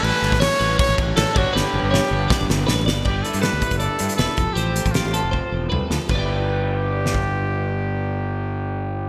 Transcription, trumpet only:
\new Staff \with { instrumentName = "Trumpet" } { \time 4/4 \key g \lydian \tempo 4 = 158 b'4 cis''4 cis''8 r8 a'8 fis'8 | g'2. r4 | \key g \mixolydian g'8 a'8 b'4 a'4 a'4 | g'4 f'2 r4 |
g'1~ | g'1 | }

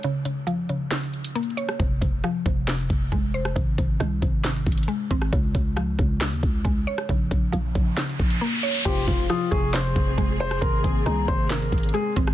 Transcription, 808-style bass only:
\new Staff \with { instrumentName = "808-style bass" } { \clef bass \time 4/4 \key f \minor \tempo 4 = 136 r1 | f,,8 f,,8 r8 f,,4 f,,8 f,,4 | aes,,8 aes,,8 c,8 aes,,4 aes,,8 r8 aes,,8 | des,8 des,4 des,8. ees,16 des,8 des,8 r8 |
bes,,8 bes,,8 bes,,8 bes,,8 r8 bes,,8 r4 | f,,8 f,,8 r8 f,,4 f,,8 f,,4 | aes,,8 aes,,8 c,8 aes,,4 aes,,8 r8 aes,,8 | }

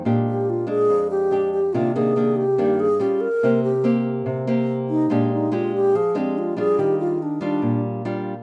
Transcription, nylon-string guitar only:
\new Staff \with { instrumentName = "Nylon-string guitar" } { \time 4/4 \key bes \mixolydian \tempo 4 = 143 << { <aes d' g'>4. <aes d'>4. <aes d' g'>8 r8 | <ees bes d'>8 <ees bes d'>8 <ees bes d'>8 r8 <ees bes d'>8 r8 <g des' f'>8 r8 | <bes c' g'>8 r8 <bes c' g'>4. <bes c' g'>4. | <aes d' g'>4 <aes d' g'>4 r8 <aes d' g'>4 <g d' f'>8~ |
<g d' f'>4 r8 <g d' f'>4. <g d' f'>8 r8 | } \\ { bes,2 f,2 | c2 g,4 r4 | c2 c2 | bes,2 f2 |
ees2 bes,2 | } >> }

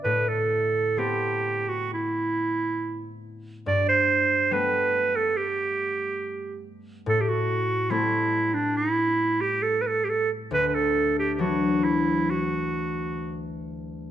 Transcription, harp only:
\new Staff \with { instrumentName = "Harp" } { \clef bass \time 4/4 \key a \dorian \tempo 4 = 68 a,4 <a b c'>2. | g,4 <g a b>2. | a,4 <g a c'>2. | d,4 <e fis d'>2. | }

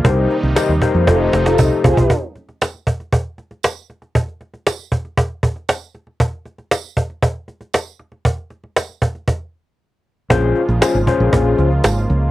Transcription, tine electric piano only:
\new Staff \with { instrumentName = "Tine electric piano" } { \time 4/4 \key bes \dorian \tempo 4 = 117 <ees' g' bes' c''>8 r8 <ees' g' bes' c''>8 <ees' g' bes' c''>8 <ees' g' a' c''>4. r8 | r1 | r1 | r1 |
r1 | <des' f' aes' c''>8 r8 <des' f' aes' c''>8 <des' f' aes' c''>4 r4. | }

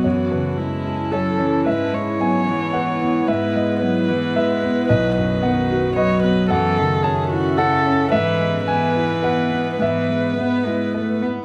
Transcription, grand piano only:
<<
  \new Staff \with { instrumentName = "Grand piano" } { \time 3/4 \key e \major \tempo 4 = 111 cis''8 b'4. cis''4 | e''4 gis''4 fis''4 | e''8 dis''4. e''4 | dis''4 fis''4 dis''4 |
fis''4 a''4 fis''4 | e''4 gis''4 fis''4 | e''2~ e''8 r8 | }
  \new Staff \with { instrumentName = "Grand piano" } { \time 3/4 \key e \major fis,8 cis8 cis'8 e'8 a'8 cis'8 | gis,8 gis8 b8 e'8 b'8 b8 | gis,8 gis8 b8 e'8 b'8 b8 | b,,8 fis,8 b8 fis'8 b'8 b8 |
fis,8 cis8 cis'8 e'8 a'8 cis'8 | gis,8 gis8 b8 e'8 b'8 b8 | gis,8 gis8 b8 e'8 b'8 b8 | }
>>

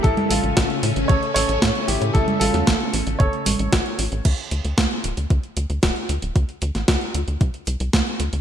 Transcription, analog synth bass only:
\new Staff \with { instrumentName = "Analog synth bass" } { \clef bass \time 4/4 \key a \phrygian \tempo 4 = 114 a,,16 r16 a,,16 a,,16 a,,16 r16 a,16 a,,16 a,,16 r16 a,,16 a,,16 a,16 r16 a,,16 a,16 | a,,16 r16 a,,16 e,16 a,,16 r16 a,,16 a,,16 g,,16 r16 a,,16 a,,16 a,,16 r16 a,,16 a,,16 | d,16 r16 d,16 d,16 d,16 r16 d,,16 d,16 d,16 r16 d,16 d,16 d,,16 r16 d,16 d,,16 | d,16 r16 d,16 a,,16 d,16 r16 d,16 d,16 c,16 r16 c,16 c,16 d,16 r16 d,16 d,16 | }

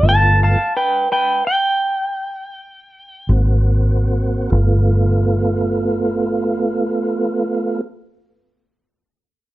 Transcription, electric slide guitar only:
\new Staff \with { instrumentName = "Electric slide guitar" } { \time 12/8 \key g \mixolydian \tempo 4. = 47 <f'' a''>8 <f'' a''>8 <b' g''>8 <b' g''>8 g''2~ g''8 r4. | r1. | }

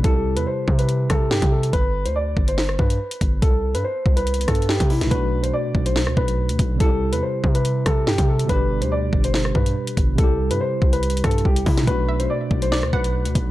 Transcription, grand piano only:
\new Staff \with { instrumentName = "Grand piano" } { \time 4/4 \key c \lydian \tempo 4 = 142 a'8. b'16 c''8. b'8. a'8 g'8 a'8 | b'8. c''16 d''8. c''8. b'4. | a'8. b'16 c''8. b'8. a'8 g'8 e'8 | b'8. c''16 d''8. c''8. b'4. |
a'8. b'16 c''8. b'8. a'8 g'8 a'8 | b'8. c''16 d''8. c''8. b'4. | a'8. b'16 c''8. b'8. a'8 g'8 e'8 | b'8. c''16 d''8. c''8. b'4. | }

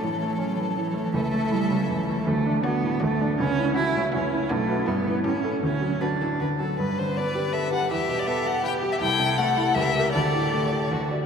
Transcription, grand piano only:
\new Staff \with { instrumentName = "Grand piano" } { \time 3/4 \key d \major \tempo 4 = 161 a,8 a8 cis'8 e8 a,8 a8 | cis,8 a8 e'8 cis8 cis,8 a8 | d,8 d'8 fis'8 a,8 d,8 d'8 | cis,8 e'8 fis'8 cis8 cis,8 e'8 |
b,,8 <fis' b'>8 g,8 <e' b'>8 a,8 <e' a'>8 | d,8 fis8 fis'8 a,8 d,8 fis8 | \key g \major g,8 d8 b8 g'8 b'8 g'8 | e,8 b,8 b8 g'8 b'8 g'8 |
c,8 c8 a8 e'8 cis,8 <g' ais'>8 | d,8 a,8 a8 g'8 d,8 <fis' d''>8 | }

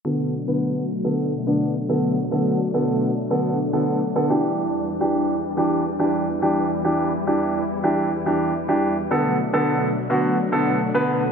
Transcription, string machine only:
\new Staff \with { instrumentName = "String machine" } { \clef bass \time 4/4 \key b \phrygian \tempo 4 = 106 << { d'1~ | d'1~ | d'2.~ d'8 e'8~ | e'1 |
d'1 | } \\ { <b, fis a>1~ | <b, fis a>2.~ <b, fis a>8 <e, e g>8~ | <e, e g>1~ | <e, e g>1 |
<b, fis a>1 | } >> }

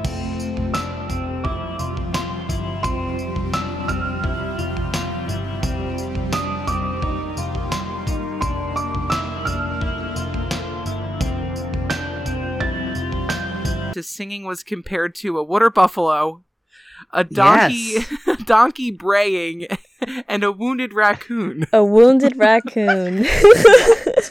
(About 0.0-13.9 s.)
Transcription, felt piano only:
\new Staff \with { instrumentName = "Felt piano" } { \time 4/4 \key c \mixolydian \tempo 4 = 86 r4 e'''4 d'''4 c'''4 | c'''4 e'''8 f'''4 r4. | r4 ees'''8 d'''4. c'''4 | c'''8 d'''8 e'''8 f'''4 r4. |
r4 g'''4 a'''4 g'''4 | }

